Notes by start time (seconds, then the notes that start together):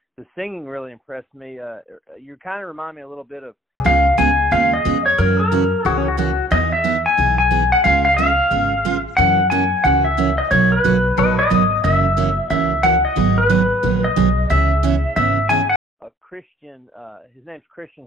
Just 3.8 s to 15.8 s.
3.84 C#2 C#3 G#3 B3 F4 G#4 F5
4.18 C#2 C#3 G#3 B3 F4 G#4 G#5
4.51 D#2 C#3 G#3 B3 F4 G#4 F5
4.74 D#5
4.85 F2 C#3 G#3 B3 F4 G#4
5.06 C#5
5.18 F#2 C#3 E3 A#3 C#4 F#4 A#4
5.39 A#4
5.52 C#3 E3 A#3 C#4 F#4
5.85 C#2 C#3 E3 A#3 C#4 F#4 G#4
5.97 C#4
6.08 F#4
6.17 C#3 E3 A#3 C#4 F#4
6.51 E2 E3 B3 D#4 G#4 D#5
6.72 E5
6.84 E3 B3 D#4 G#4
7.06 G#5
7.17 B1 E3 B3 D#4 G#4
7.38 G#5
7.51 E3 B3 D#4 G#4
7.72 F#5
7.84 C#2 C#3 G#3 B3 F4 G#4 F5
8.05 F5
8.17 C#3 G#3 B3 F4 G#4 F5
8.51 G#1 C#3 G#3 B3 F4 G#4
8.85 C#3 G#3 B3 F4 G#4
9.17 F#2 C#3 E3 A#3 C#4 F#4 F#5
9.50 C#3 E3 A#3 C#4 F#4 G#5
9.84 C#2 C#3 E3 A#3 C#4 F#4 F#5
10.05 E5
10.17 C#3 E3 A#3 C#4 F#4
10.38 D#5
10.51 B1 B2 F#3 A#3 D#4 F#4 C#5
10.72 B4
10.84 B1 B2 F#3 A#3 D#4 F#4
11.17 A#1 B2 F#3 A#3 D#4 F#4 B4 D#5
11.38 B4 D#5
11.50 G#1 B2 F#3 A#3 D#4 F#4 D#5
11.84 F#1 C#3 E3 A#3 C#4 F#4 E5
12.17 C#3 E3 A#3 C#4 F#4
12.50 C#2 C#3 E3 A#3 C#4 F#4 E5
12.83 C#3 E3 A#3 C#4 F#4 F#5
13.05 D#5
13.16 G#1 D#3 F#3 B3 D#4 G#4
13.38 B4
13.49 D#3 F#3 B3 D#4 G#4
13.83 A#1 D#3 F#3 B3 D#4 G#4
14.04 D#5
14.16 B1 D#3 F#3 B3 D#4 G#4
14.50 C#2 C#3 E3 B3 C#4 G#4 E5
14.83 C#3 E3 B3 C#4 G#4
15.16 G#1 C#3 E3 B3 C#4 G#4 E5
15.49 C#3 E3 B3 C#4 G#4 G#5
15.69 F#5